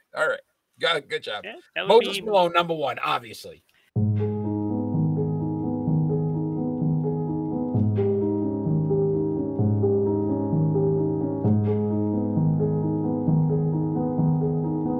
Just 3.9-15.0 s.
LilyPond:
\new Staff \with { instrumentName = "Grand piano" } { \time 4/4 \key gis \minor \tempo 4 = 65 gis,16 gis'16 dis'16 b16 dis16 gis'16 dis'16 b16 dis16 gis'16 dis'16 b16 dis16 gis'16 dis'16 b16 | gis,16 g'16 dis'16 cis'16 dis16 g'16 dis'16 cis'16 gis,16 g'16 dis'16 cis'16 dis16 g'16 dis'16 cis'16 | gis,16 gis'16 dis'16 b16 dis16 gis'16 dis'16 b16 dis16 gis'16 dis'16 b16 dis16 gis'16 dis'16 b16 | }